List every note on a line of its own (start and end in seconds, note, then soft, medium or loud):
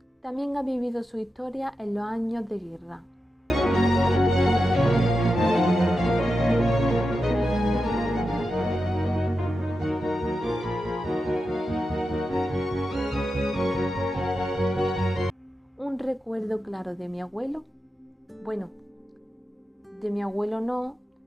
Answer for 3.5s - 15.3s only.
3.53 4.75 F#1 medium
3.53 3.64 F#3 medium
3.53 3.75 C#4 medium
3.53 3.64 C#4 medium
3.53 3.64 F#4 medium
3.53 3.64 C#5 medium
3.53 3.61 C#6 loud
3.65 3.75 A#3 medium
3.65 3.75 F#4 medium
3.65 3.75 A#4 medium
3.65 3.75 F#5 medium
3.74 3.85 F#3 medium
3.74 4.15 A#3 medium
3.74 3.85 C#4 medium
3.74 3.85 F#4 medium
3.74 3.85 C#5 medium
3.74 4.14 A#5 loud
3.86 3.95 A#3 medium
3.86 3.96 F#4 medium
3.86 3.96 A#4 medium
3.86 3.95 F#5 medium
3.96 4.05 F#3 medium
3.96 4.05 C#4 medium
3.96 4.05 F#4 medium
3.96 4.05 C#5 medium
4.06 4.16 A#3 medium
4.06 4.16 F#4 medium
4.06 4.15 A#4 medium
4.06 4.16 F#5 medium
4.14 4.74 F#3 medium
4.14 4.26 F#3 medium
4.14 4.25 C#4 medium
4.14 4.26 F#4 medium
4.14 4.26 C#5 medium
4.14 4.75 F#5 loud
4.26 4.36 A#3 medium
4.26 4.36 F#4 medium
4.26 4.35 A#4 medium
4.26 4.36 F#5 medium
4.36 4.45 F#3 medium
4.36 4.45 C#4 medium
4.36 4.45 F#4 medium
4.36 4.45 C#5 medium
4.46 4.56 A#3 medium
4.46 4.56 F#4 medium
4.46 4.56 A#4 medium
4.46 4.56 F#5 medium
4.56 4.66 F#3 medium
4.56 4.65 C#4 medium
4.56 4.66 F#4 medium
4.56 4.66 C#5 medium
4.66 4.74 A#3 medium
4.66 4.75 F#4 medium
4.66 4.76 A#4 medium
4.66 4.77 F#5 medium
4.75 5.35 A#1 medium
4.75 4.95 C#3 medium
4.75 4.84 A#3 medium
4.75 4.84 C#4 medium
4.75 4.85 F4 medium
4.75 4.95 C#5 loud
4.75 4.85 C#5 medium
4.85 4.95 F3 medium
4.85 4.95 A#3 medium
4.85 4.96 A#4 medium
4.85 4.96 F5 medium
4.93 5.36 F3 medium
4.93 5.04 A#3 medium
4.93 5.06 C#4 medium
4.93 5.06 F4 medium
4.93 5.06 C#5 medium
4.93 5.35 F5 medium
5.05 5.15 F3 medium
5.05 5.15 A#3 medium
5.05 5.16 A#4 medium
5.05 5.16 F5 medium
5.16 5.25 A#3 medium
5.16 5.25 C#4 medium
5.16 5.26 F4 medium
5.16 5.26 C#5 medium
5.27 5.36 F3 medium
5.27 5.36 A#3 medium
5.27 5.37 A#4 medium
5.27 5.37 F5 medium
5.35 5.96 F2 medium
5.35 5.46 D#3 medium
5.35 5.57 A3 medium
5.35 5.46 D#4 medium
5.35 5.46 F4 medium
5.35 5.46 C5 medium
5.35 5.56 A5 loud
5.47 5.57 F3 medium
5.47 5.57 F4 medium
5.47 5.57 A4 medium
5.47 5.57 D#5 medium
5.56 5.67 D#3 medium
5.56 5.97 F#3 medium
5.56 5.67 D#4 medium
5.56 5.67 F4 medium
5.56 5.67 C5 medium
5.56 5.98 F#5 loud
5.68 5.78 F3 medium
5.68 5.78 F4 medium
5.68 5.78 A4 medium
5.68 5.78 D#5 medium
5.77 5.87 D#3 medium
5.77 5.87 D#4 medium
5.77 5.87 F4 medium
5.77 5.87 C5 medium
5.88 5.98 F3 medium
5.88 5.98 F4 medium
5.88 5.98 A4 medium
5.88 5.98 D#5 medium
5.96 7.21 A#1 medium
5.96 6.18 F3 medium
5.96 6.07 A#3 medium
5.96 6.07 C#4 medium
5.96 6.07 F4 medium
5.96 6.08 C#5 medium
5.96 6.17 F5 medium
6.08 6.18 F3 medium
6.08 6.18 A#3 medium
6.08 6.18 A#4 medium
6.08 6.18 F5 medium
6.18 6.58 D#3 medium
6.18 6.28 A#3 medium
6.18 6.29 C#4 medium
6.18 6.29 F4 medium
6.18 6.29 C#5 medium
6.18 6.59 D#5 medium
6.29 6.39 F3 medium
6.29 6.37 A#3 medium
6.29 6.39 A#4 medium
6.29 6.39 F5 medium
6.38 6.48 A#3 medium
6.38 6.48 C#4 medium
6.38 6.49 F4 medium
6.38 6.49 C#5 medium
6.50 6.60 F3 medium
6.50 6.58 A#3 medium
6.50 6.60 A#4 medium
6.50 6.60 F5 medium
6.59 7.20 C#3 medium
6.59 6.68 A#3 medium
6.59 6.69 C#4 medium
6.59 6.70 F4 medium
6.59 7.20 C#5 medium
6.59 6.70 C#5 medium
6.69 6.79 F3 soft
6.69 6.77 A#3 soft
6.69 6.80 A#4 medium
6.69 6.80 F5 soft
6.79 6.89 A#3 medium
6.79 6.89 C#4 medium
6.79 6.89 F4 medium
6.79 6.89 C#5 medium
6.90 7.00 F3 soft
6.90 6.99 A#3 soft
6.90 7.00 A#4 medium
6.90 7.00 F5 medium
7.00 7.10 A#3 medium
7.00 7.11 C#4 medium
7.00 7.10 F4 soft
7.00 7.10 C#5 soft
7.11 7.21 F3 medium
7.11 7.21 A#3 soft
7.11 7.22 A#4 soft
7.11 7.22 F5 soft
7.21 7.83 B1 medium
7.21 7.29 D#3 medium
7.21 7.31 G#3 medium
7.21 7.31 D#4 medium
7.21 7.32 B4 medium
7.21 7.30 D#5 medium
7.31 7.42 D#3 soft
7.31 7.42 B3 soft
7.31 7.42 G#4 soft
7.31 7.42 D#5 soft
7.42 7.52 G#3 soft
7.42 7.84 G#3 medium
7.42 7.53 D#4 soft
7.42 7.53 B4 soft
7.42 7.84 G#5 medium
7.53 7.63 D#3 soft
7.53 7.63 B3 soft
7.53 7.64 G#4 soft
7.53 7.64 D#5 soft
7.62 7.73 G#3 soft
7.62 7.73 D#4 soft
7.62 7.73 B4 soft
7.74 7.85 D#3 soft
7.74 7.85 B3 soft
7.74 7.84 G#4 soft
7.74 7.85 D#5 soft
7.84 8.49 G#1 medium
7.84 7.94 D3 medium
7.84 8.17 A#3 medium
7.84 7.94 D4 soft
7.84 7.95 G#4 soft
7.84 7.95 A#4 soft
7.84 8.16 A#5 medium
7.96 8.06 F3 soft
7.96 8.06 A#3 soft
7.96 8.06 F4 soft
7.96 8.05 G#4 soft
8.06 8.17 D3 soft
8.06 8.17 D4 soft
8.06 8.16 G#4 soft
8.06 8.17 A#4 soft
8.15 8.27 F3 soft
8.15 8.21 F#3 medium
8.15 8.28 A#3 soft
8.15 8.28 F4 soft
8.15 8.26 G#4 soft
8.15 8.20 F#5 medium
8.27 8.38 D3 soft
8.27 8.36 F3 soft
8.27 8.38 D4 soft
8.27 8.37 G#4 soft
8.27 8.37 A#4 soft
8.27 8.49 F5 medium
8.38 8.50 F3 soft
8.38 8.50 A#3 soft
8.38 8.49 F4 soft
8.38 8.50 G#4 soft
8.48 9.57 F#1 soft
8.48 9.14 F#3 medium
8.48 8.60 F#3 soft
8.48 8.60 D#4 soft
8.48 8.60 A#4 soft
8.48 9.14 F#5 medium
8.62 8.72 D#3 soft
8.62 8.72 A#3 soft
8.62 8.72 F#4 soft
8.62 8.72 D#5 soft
8.72 8.83 F#3 soft
8.72 8.82 D#4 soft
8.72 8.83 D#4 soft
8.72 8.83 A#4 soft
8.84 8.94 D#3 soft
8.84 8.94 A#3 soft
8.84 8.94 F#4 soft
8.84 8.94 D#5 soft
8.94 9.03 F#3 soft
8.94 9.03 D#4 soft
8.94 9.04 D#4 soft
8.94 9.04 A#4 soft
9.05 9.15 D#3 soft
9.05 9.16 A#3 soft
9.05 9.16 F#4 soft
9.05 9.16 D#5 soft
9.15 9.26 F#3 soft
9.15 9.26 D#4 soft
9.15 9.26 F#4 medium
9.27 9.37 D#3 soft
9.27 9.37 A#3 soft
9.37 9.47 F#3 soft
9.37 9.47 D#4 soft
9.37 9.47 F4 medium
9.48 9.59 D#3 soft
9.48 9.59 A#3 soft
9.59 9.69 F#3 soft
9.59 9.69 D#4 soft
9.59 9.80 D#4 soft
9.69 9.80 D#3 soft
9.69 9.80 A#3 soft
9.80 9.88 D#2 soft
9.80 10.00 F#3 soft
9.80 10.00 D#4 soft
9.80 10.01 F#4 soft
9.80 10.01 A#4 soft
9.80 9.88 F#5 medium
10.00 10.09 D#2 soft
10.00 10.10 D#2 soft
10.00 10.22 F#3 soft
10.00 10.21 D#4 soft
10.00 10.22 F#4 soft
10.00 10.22 A#4 soft
10.00 10.42 A#5 medium
10.22 10.30 D#2 soft
10.22 10.31 D#2 soft
10.22 10.43 F#3 soft
10.22 10.43 D#4 soft
10.22 10.43 F#4 soft
10.22 10.42 A#4 soft
10.42 10.51 A#1 soft
10.42 10.50 A#2 soft
10.42 10.63 F3 soft
10.42 10.63 F4 soft
10.42 10.63 G#4 soft
10.42 10.63 A#4 soft
10.42 10.64 D6 medium
10.63 10.72 A#1 soft
10.63 10.71 A#2 soft
10.63 10.83 F3 soft
10.63 10.83 F4 soft
10.63 10.84 G#4 soft
10.63 10.84 A#4 soft
10.63 11.05 B5 medium
10.83 10.92 A#1 soft
10.83 10.91 A#2 soft
10.83 11.04 F3 soft
10.83 11.05 F4 soft
10.83 11.05 G#4 soft
10.83 11.05 A#4 soft
11.04 11.12 D#2 soft
11.04 11.13 D#2 soft
11.04 11.25 F#3 soft
11.04 11.25 D#4 soft
11.04 11.25 F#4 soft
11.04 11.25 A#4 soft
11.04 11.26 A#5 medium
11.25 11.33 D#2 soft
11.25 11.34 D#2 soft
11.25 11.46 F#3 soft
11.25 11.47 D#4 soft
11.25 11.46 F#4 soft
11.25 11.47 A#4 soft
11.25 11.47 G#5 medium
11.46 11.54 D#2 soft
11.46 11.55 D#2 soft
11.46 11.68 F#3 soft
11.46 11.68 D#4 soft
11.46 11.68 F#4 soft
11.46 11.67 A#4 soft
11.46 11.68 F5 medium
11.67 11.75 D#2 soft
11.67 11.76 D#2 soft
11.67 11.88 F#3 soft
11.67 11.89 D#4 soft
11.67 11.88 F#4 soft
11.67 11.89 A#4 soft
11.67 12.30 F#5 medium
11.89 11.97 D#2 soft
11.89 12.09 F#3 soft
11.89 12.08 D#4 soft
11.89 12.10 F#4 soft
11.89 12.09 A#4 soft
12.10 12.18 D#2 soft
12.10 12.29 F#3 soft
12.10 12.30 D#4 soft
12.10 12.30 F#4 soft
12.10 12.30 A#4 soft
12.30 12.39 F#1 soft
12.30 12.39 F#2 soft
12.30 12.49 F#3 soft
12.30 12.50 C#4 soft
12.30 12.51 F#4 soft
12.30 12.51 A#4 soft
12.30 12.51 A#5 medium
12.51 12.59 F#1 soft
12.51 12.59 F#2 soft
12.51 12.71 F#3 soft
12.51 12.71 C#4 soft
12.51 12.72 F#4 soft
12.51 12.72 A#4 soft
12.51 12.92 C#6 medium
12.71 12.79 F#1 soft
12.71 12.80 F#2 soft
12.71 12.93 F#3 soft
12.71 12.91 C#4 soft
12.71 12.93 F#4 soft
12.71 12.93 A#4 soft
12.92 13.00 C#2 soft
12.92 13.01 C#2 medium
12.92 13.12 G#3 soft
12.92 13.12 C#4 soft
12.92 13.14 B4 soft
12.92 13.14 C#5 soft
12.92 13.13 F6 medium
13.13 13.21 C#2 soft
13.13 13.22 C#2 soft
13.13 13.34 G#3 soft
13.13 13.33 C#4 soft
13.13 13.34 B4 soft
13.13 13.34 C#5 soft
13.13 13.54 D#6 medium
13.34 13.42 C#2 soft
13.34 13.54 G#3 soft
13.34 13.54 C#4 soft
13.34 13.55 B4 soft
13.34 13.54 C#5 soft
13.54 13.62 F#1 medium
13.54 13.63 F#2 medium
13.54 13.74 F#3 medium
13.54 13.74 C#4 medium
13.54 13.74 A#4 soft
13.54 13.74 C#5 medium
13.54 13.75 C#6 medium
13.73 13.82 F#1 medium
13.73 13.83 F#2 medium
13.73 13.95 F#3 soft
13.73 13.95 C#4 soft
13.73 13.95 A#4 soft
13.73 13.95 C#5 soft
13.73 14.14 A#5 medium
13.95 14.03 F#1 medium
13.95 14.04 F#2 medium
13.95 14.14 F#3 soft
13.95 14.14 C#4 soft
13.95 14.16 A#4 soft
13.95 14.16 C#5 soft
14.15 14.23 F#1 medium
14.15 14.23 F#2 medium
14.15 14.35 F#3 medium
14.15 14.35 C#4 medium
14.15 14.36 A#4 medium
14.15 14.36 C#5 soft
14.15 14.73 F#5 medium
14.36 14.44 F#1 soft
14.36 14.44 F#2 medium
14.36 14.56 F#3 soft
14.36 14.56 C#4 soft
14.36 14.56 A#4 medium
14.36 14.56 C#5 medium
14.56 14.64 F#1 medium
14.56 14.64 F#2 medium
14.56 14.76 F#3 medium
14.56 14.76 C#4 medium
14.56 14.76 A#4 soft
14.56 14.76 C#5 soft
14.74 14.84 F#1 medium
14.74 14.85 F#2 medium
14.74 14.96 F#3 medium
14.74 14.96 F#4 medium
14.74 14.96 A#4 medium
14.74 14.96 C#5 medium
14.74 14.95 F#5 medium
14.96 15.05 F#1 medium
14.96 15.05 F#2 medium
14.96 15.17 F#3 soft
14.96 15.17 F#4 soft
14.96 15.16 A#4 soft
14.96 15.16 C#5 medium
14.96 15.17 A#5 medium
15.17 15.25 F#1 medium
15.17 15.25 F#2 medium
15.17 15.30 F#3 soft
15.17 15.30 F#4 medium
15.17 15.30 A#4 medium
15.17 15.30 C#5 soft
15.17 15.30 C6 medium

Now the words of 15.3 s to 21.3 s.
Un recuerdo claro de mi abuelo, bueno, de mi abuelo no,